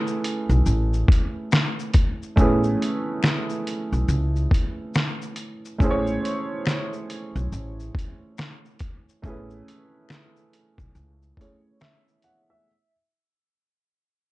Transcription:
0.00 2.33 A3 medium
0.00 2.33 C#4 medium
0.00 2.34 E4 medium
0.00 2.35 G#4 medium
0.00 2.35 B4 medium
0.07 shaker medium
0.24 closed hi-hat medium
0.24 shaker soft
0.49 0.63 B1 medium
0.49 shaker soft
0.66 1.02 A1 medium
0.66 shaker medium
0.93 shaker soft
1.08 kick loud
1.08 closed hi-hat medium
1.08 shaker soft
1.51 finger snap medium
1.51 snare loud
1.51 shaker medium
1.79 shaker medium
1.94 kick medium
1.94 closed hi-hat medium
1.94 shaker soft
2.23 shaker soft
2.36 2.73 A1 loud
2.36 5.76 A3 medium
2.36 5.76 C#4 medium
2.36 5.77 E4 medium
2.36 kick loud
2.36 shaker medium
2.40 5.78 G#4 medium
2.40 5.78 B4 medium
2.63 shaker soft
2.82 closed hi-hat medium
2.82 shaker medium
3.23 finger snap medium
3.23 snare loud
3.23 shaker medium
3.49 shaker medium
3.67 closed hi-hat medium
3.67 shaker soft
3.92 4.06 B1 medium
3.92 shaker soft
4.08 4.44 C#2 loud
4.08 shaker medium
4.36 shaker soft
4.51 kick loud
4.51 closed hi-hat medium
4.51 shaker soft
4.94 finger snap medium
4.94 snare loud
4.94 shaker medium
5.22 shaker medium
5.36 closed hi-hat medium
5.36 shaker soft
5.65 shaker soft
5.79 6.16 A1 medium
5.79 9.18 A3 medium
5.79 9.19 C#4 medium
5.79 9.20 E4 medium
5.79 kick loud
5.79 shaker medium
5.83 9.20 G#4 medium
5.83 5.90 C5 medium
5.91 9.24 C#5 medium
6.07 shaker soft
6.25 closed hi-hat medium
6.25 shaker medium
6.66 finger snap medium
6.66 snare loud
6.66 shaker medium
6.93 shaker soft
7.10 closed hi-hat medium
7.10 shaker soft
7.36 7.49 B1 loud
7.36 shaker medium
7.52 7.88 A1 loud
7.52 shaker medium
7.80 shaker soft
7.95 kick loud
7.95 closed hi-hat medium
7.95 shaker soft
8.37 finger snap medium
8.37 snare loud
8.37 shaker medium
8.65 shaker medium
8.79 kick medium
8.79 closed hi-hat medium
8.79 shaker medium
9.09 shaker soft
9.22 9.59 A1 loud
9.22 11.33 A3 medium
9.22 11.34 C#4 medium
9.22 11.35 E4 medium
9.22 kick loud
9.22 shaker medium
9.27 11.35 G#4 medium
9.27 11.36 B4 medium
9.50 shaker soft
9.68 closed hi-hat medium
9.68 shaker medium
10.09 finger snap medium
10.09 snare loud
10.09 shaker medium
10.36 shaker soft
10.53 closed hi-hat medium
10.53 shaker soft
10.78 10.92 B1 medium
10.78 kick medium
10.78 shaker medium
10.95 11.31 C#2 medium
10.95 shaker medium
11.22 shaker soft
11.37 12.66 A3 medium
11.37 12.67 C#4 medium
11.37 12.67 E4 medium
11.37 12.68 G#4 medium
11.37 12.68 C#5 medium
11.37 kick loud
11.37 closed hi-hat medium
11.37 shaker soft
11.80 12.22 E5 medium
11.80 finger snap medium
11.80 snare loud
11.80 shaker medium
12.08 shaker medium
12.22 12.49 F#5 medium
12.22 closed hi-hat medium
12.22 shaker soft
12.50 12.91 E5 medium

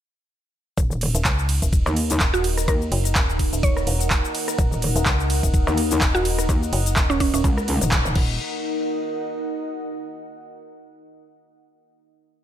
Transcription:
0.77 1.13 D#1 loud
0.77 8.14 D#4 medium
0.77 kick loud
0.77 closed hi-hat medium
0.77 shaker medium
0.91 shaker soft
0.96 8.15 D#5 medium
1.01 open hi-hat loud
1.01 ride medium
1.11 1.23 D#1 loud
1.11 8.15 A#4 medium
1.11 closed hi-hat medium
1.15 shaker medium
1.25 1.60 C#2 medium
1.25 kick loud
1.25 clap loud
1.25 closed hi-hat medium
1.25 shaker medium
1.39 shaker soft
1.49 open hi-hat medium
1.49 ride medium
1.62 1.84 D#1 loud
1.62 kick medium
1.62 closed hi-hat medium
1.62 shaker medium
1.73 kick loud
1.73 closed hi-hat medium
1.73 shaker medium
1.86 2.19 D#2 loud
1.86 cross-stick medium
1.86 shaker soft
1.96 open hi-hat loud
1.96 ride medium
2.10 closed hi-hat medium
2.10 shaker medium
2.19 2.66 D#1 medium
2.19 8.16 F#5 medium
2.19 kick loud
2.19 clap loud
2.19 closed hi-hat medium
2.19 shaker medium
2.34 2.45 F#4 medium
2.34 shaker soft
2.44 open hi-hat medium
2.44 ride medium
2.58 cross-stick medium
2.58 closed hi-hat medium
2.58 shaker medium
2.68 2.90 D#2 loud
2.68 2.82 A#4 medium
2.68 kick loud
2.68 closed hi-hat medium
2.68 shaker medium
2.82 shaker soft
2.92 3.14 F#1 loud
2.92 open hi-hat loud
2.92 ride medium
3.05 closed hi-hat medium
3.05 shaker medium
3.15 3.51 D#1 loud
3.15 kick loud
3.15 clap loud
3.15 closed hi-hat medium
3.15 shaker medium
3.30 shaker soft
3.39 kick medium
3.39 open hi-hat loud
3.39 ride medium
3.53 3.85 D#1 loud
3.53 closed hi-hat medium
3.53 shaker medium
3.63 4.00 C#5 medium
3.63 kick loud
3.63 closed hi-hat medium
3.63 shaker medium
3.77 cross-stick medium
3.77 shaker soft
3.87 4.22 E1 loud
3.87 open hi-hat loud
3.87 ride medium
4.00 closed hi-hat medium
4.00 shaker medium
4.10 kick loud
4.10 clap loud
4.10 closed hi-hat medium
4.10 shaker medium
4.25 shaker soft
4.35 open hi-hat loud
4.35 ride medium
4.48 cross-stick medium
4.48 closed hi-hat medium
4.48 shaker medium
4.58 4.94 D#1 loud
4.58 kick loud
4.58 closed hi-hat medium
4.58 shaker medium
4.72 shaker soft
4.82 open hi-hat loud
4.82 ride medium
4.96 5.04 D#1 loud
4.96 closed hi-hat medium
4.96 shaker medium
5.06 5.41 C#2 medium
5.06 kick loud
5.06 clap loud
5.06 closed hi-hat medium
5.06 shaker medium
5.20 shaker soft
5.30 open hi-hat loud
5.30 ride medium
5.43 5.65 D#1 loud
5.43 kick medium
5.43 closed hi-hat medium
5.43 shaker medium
5.54 kick loud
5.54 closed hi-hat medium
5.54 shaker medium
5.67 6.00 D#2 loud
5.67 cross-stick medium
5.67 shaker soft
5.77 open hi-hat loud
5.77 ride medium
5.91 closed hi-hat medium
5.91 shaker medium
6.01 6.47 D#1 medium
6.01 kick loud
6.01 clap loud
6.01 closed hi-hat medium
6.01 shaker medium
6.15 6.26 F#4 loud
6.15 shaker soft
6.25 open hi-hat loud
6.25 ride medium
6.39 cross-stick medium
6.39 closed hi-hat medium
6.39 shaker medium
6.49 6.71 D#2 loud
6.49 kick loud
6.49 closed hi-hat medium
6.49 shaker medium
6.63 shaker soft
6.73 6.95 F#1 loud
6.73 open hi-hat loud
6.73 ride medium
6.86 closed hi-hat medium
6.86 shaker medium
6.96 7.32 D#1 loud
6.96 kick loud
6.96 clap loud
6.96 closed hi-hat medium
6.96 shaker medium
7.10 7.18 C#4 medium
7.10 shaker soft
7.20 7.29 C#4 medium
7.20 kick medium
7.20 open hi-hat loud
7.20 ride medium
7.34 7.42 D#1 loud
7.34 7.40 C#4 medium
7.34 closed hi-hat medium
7.34 shaker medium
7.44 7.79 C#2 loud
7.44 kick loud
7.44 closed hi-hat medium
7.44 shaker medium
7.58 cross-stick medium
7.58 shaker soft
7.68 open hi-hat loud
7.68 ride medium
7.81 8.03 D#1 loud
7.81 closed hi-hat medium
7.81 shaker medium
7.91 kick loud
7.91 clap loud
7.91 closed hi-hat soft
7.91 shaker medium
8.05 8.14 D#1 medium
8.05 shaker soft
8.15 8.38 D#1 loud
8.15 10.02 D#4 medium
8.15 kick loud
8.15 crash medium
8.24 10.02 A#4 medium
8.55 10.26 D#5 medium
8.61 10.26 F#5 medium

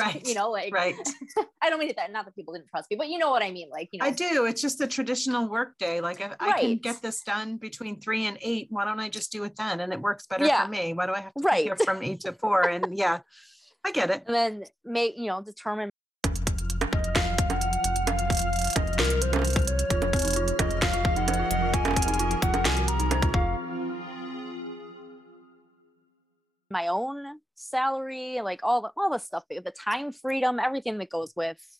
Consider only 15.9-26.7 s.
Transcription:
16.24 16.86 F1 medium
16.24 23.58 F3 medium
16.24 23.58 F6 medium
16.24 kick medium
16.24 closed hi-hat medium
16.24 high bongo medium
16.36 closed hi-hat soft
16.47 kick medium
16.47 closed hi-hat medium
16.58 closed hi-hat soft
16.70 closed hi-hat medium
16.81 closed hi-hat soft
16.81 high bongo medium
16.93 17.78 F1 medium
16.93 17.17 D#5 medium
16.93 kick loud
17.04 closed hi-hat soft
17.16 17.52 F5 loud
17.16 kick loud
17.16 snare loud
17.16 closed hi-hat medium
17.38 kick loud
17.38 closed hi-hat medium
17.50 18.09 F#5 loud
17.50 closed hi-hat soft
17.50 high bongo medium
17.61 closed hi-hat medium
17.73 closed hi-hat soft
17.84 18.70 F1 medium
17.84 closed hi-hat medium
17.96 closed hi-hat soft
18.07 18.78 F5 loud
18.07 closed hi-hat medium
18.07 high bongo medium
18.19 closed hi-hat soft
18.30 kick medium
18.30 closed hi-hat soft
18.32 closed hi-hat medium
18.35 closed hi-hat medium
18.37 closed hi-hat medium
18.39 closed hi-hat medium
18.42 closed hi-hat soft
18.53 closed hi-hat soft
18.56 closed hi-hat soft
18.59 closed hi-hat soft
18.62 closed hi-hat soft
18.64 closed hi-hat soft
18.67 closed hi-hat medium
18.70 closed hi-hat medium
18.73 19.00 F1 medium
18.73 kick loud
18.73 closed hi-hat medium
18.76 19.00 D#5 medium
18.76 closed hi-hat medium
18.76 high bongo medium
18.87 closed hi-hat soft
18.93 closed hi-hat soft
18.99 19.84 C2 medium
18.99 19.23 A#4 medium
18.99 snare loud
18.99 closed hi-hat medium
19.04 closed hi-hat soft
19.10 closed hi-hat soft
19.22 19.67 C5 medium
19.22 closed hi-hat medium
19.33 closed hi-hat soft
19.33 high bongo medium
19.36 high bongo medium
19.39 high bongo medium
19.42 closed hi-hat medium
19.42 high bongo soft
19.47 closed hi-hat medium
19.50 closed hi-hat soft
19.53 closed hi-hat soft
19.56 kick loud
19.56 closed hi-hat soft
19.59 closed hi-hat soft
19.62 closed hi-hat soft
19.65 closed hi-hat soft
19.67 20.55 C#5 loud
19.67 closed hi-hat loud
19.79 closed hi-hat soft
19.90 20.53 F1 loud
19.90 23.34 F3 medium
19.90 19.95 F4 medium
19.90 kick medium
19.90 closed hi-hat medium
20.02 closed hi-hat soft
20.02 high bongo medium
20.13 20.21 C4 medium
20.13 23.34 G#4 medium
20.13 kick medium
20.13 closed hi-hat soft
20.16 closed hi-hat soft
20.19 closed hi-hat medium
20.22 closed hi-hat medium
20.25 20.33 D#4 medium
20.25 closed hi-hat medium
20.28 closed hi-hat medium
20.31 closed hi-hat medium
20.33 closed hi-hat medium
20.36 20.47 F4 loud
20.36 closed hi-hat medium
20.48 20.52 F4 medium
20.48 closed hi-hat soft
20.59 21.44 F1 medium
20.59 20.67 F4 medium
20.59 20.84 D#5 loud
20.59 kick loud
20.59 closed hi-hat loud
20.59 high bongo medium
20.71 23.34 A#4 loud
20.71 22.47 D#5 medium
20.71 closed hi-hat soft
20.82 21.18 F5 loud
20.82 kick loud
20.82 snare loud
20.82 closed hi-hat medium
20.93 21.01 F4 medium
20.93 closed hi-hat soft
21.05 kick loud
21.16 21.24 D#4 medium
21.16 21.75 F#5 loud
21.16 closed hi-hat soft
21.28 21.36 C5 medium
21.28 closed hi-hat medium
21.28 high bongo soft
21.34 closed hi-hat soft
21.39 21.44 F4 medium
21.51 22.36 F1 loud
21.51 closed hi-hat loud
21.62 21.70 F4 medium
21.74 21.78 F4 medium
21.74 22.42 G#5 loud
21.74 kick medium
21.74 closed hi-hat medium
21.85 closed hi-hat soft
21.85 high bongo medium
21.88 high bongo medium
21.91 high bongo soft
21.94 22.04 C4 medium
21.94 kick medium
21.94 closed hi-hat medium
21.94 high bongo soft
22.02 closed hi-hat medium
22.08 22.16 D#4 medium
22.08 closed hi-hat medium
22.14 closed hi-hat soft
22.19 22.30 F4 loud
22.19 closed hi-hat medium
22.31 22.36 F4 medium
22.31 closed hi-hat soft
22.42 22.67 F1 medium
22.42 22.50 F4 medium
22.42 22.67 F#5 loud
22.42 kick loud
22.42 closed hi-hat medium
22.54 closed hi-hat soft
22.54 high bongo soft
22.65 22.99 C2 medium
22.65 22.88 G#5 loud
22.65 snare loud
22.65 closed hi-hat medium
22.77 22.85 F#4 medium
22.77 closed hi-hat soft
22.88 23.31 A#5 loud
22.88 closed hi-hat medium
23.00 23.33 C2 medium
23.00 23.08 D#4 medium
23.00 closed hi-hat soft
23.11 23.19 C5 medium
23.11 closed hi-hat medium
23.11 high bongo medium
23.22 23.27 F4 medium
23.22 kick loud
23.22 closed hi-hat soft
23.34 23.55 F1 medium
23.34 25.13 C4 medium
23.34 23.55 F4 loud
23.34 23.55 F5 medium
23.34 kick loud
23.41 25.13 F4 medium
23.71 25.36 G#4 medium

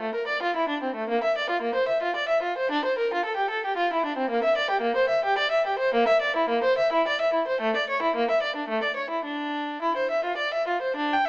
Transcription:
0.01 0.14 A3 medium
0.15 0.28 A#4 soft
0.27 0.41 D5 medium
0.43 0.55 F4 medium
0.56 0.69 E4 medium
0.69 0.82 D4 soft
0.83 0.96 C4 soft
0.95 1.09 A3 soft
1.09 1.22 A#3 medium
1.23 1.36 E5 medium
1.38 1.50 D5 soft
1.50 1.63 F4 medium
1.62 1.76 A#3 medium
1.75 1.89 C5 medium
1.88 2.02 E5 soft
2.03 2.16 F4 medium
2.16 2.30 D5 medium
2.29 2.43 E5 soft
2.42 2.57 F4 soft
2.58 2.71 C5 medium
2.71 2.85 D4 medium
2.85 2.99 C5 medium
2.98 3.12 A#4 medium
3.14 3.26 F4 medium
3.26 3.39 A4 medium
3.37 3.51 G4 medium
3.50 3.65 A4 medium
3.66 3.79 G4 medium
3.77 3.91 F4 medium
3.93 4.06 E4 medium
4.06 4.19 D4 medium
4.17 4.31 C4 medium
4.30 4.44 A#3 medium
4.44 4.58 E5 medium
4.57 4.71 D5 medium
4.70 4.85 G4 medium
4.81 4.97 A#3 medium
4.96 5.11 C5 medium
5.09 5.24 E5 medium
5.25 5.39 G4 medium
5.38 5.52 D5 medium
5.51 5.66 E5 medium
5.67 5.81 G4 medium
5.79 5.94 C5 medium
5.94 6.09 A#3 medium
6.08 6.22 E5 medium
6.22 6.36 D5 medium
6.36 6.50 E4 medium
6.49 6.63 A#3 medium
6.64 6.77 C5 medium
6.78 6.91 E5 medium
6.93 7.05 E4 medium
7.08 7.20 D5 medium
7.21 7.33 E5 medium
7.34 7.46 E4 soft
7.48 7.60 C5 medium
7.61 7.73 A3 medium
7.76 7.88 D5 medium
7.90 8.01 C#5 medium
8.02 8.14 E4 medium
8.16 8.28 A#3 medium
8.31 8.42 E5 medium
8.43 8.55 D5 medium
8.56 8.69 D4 medium
8.69 8.82 A3 medium
8.83 8.97 D5 medium
8.96 9.11 C#5 soft
9.10 9.25 E4 soft
9.25 9.82 D4 medium
9.82 9.97 E4 medium
9.97 10.11 C5 medium
10.11 10.25 E5 medium
10.25 10.39 F4 soft
10.37 10.53 D5 medium
10.54 10.69 E5 soft
10.68 10.83 F4 soft
10.82 10.97 C5 soft
10.96 11.11 D4 medium
11.14 11.27 G5 medium

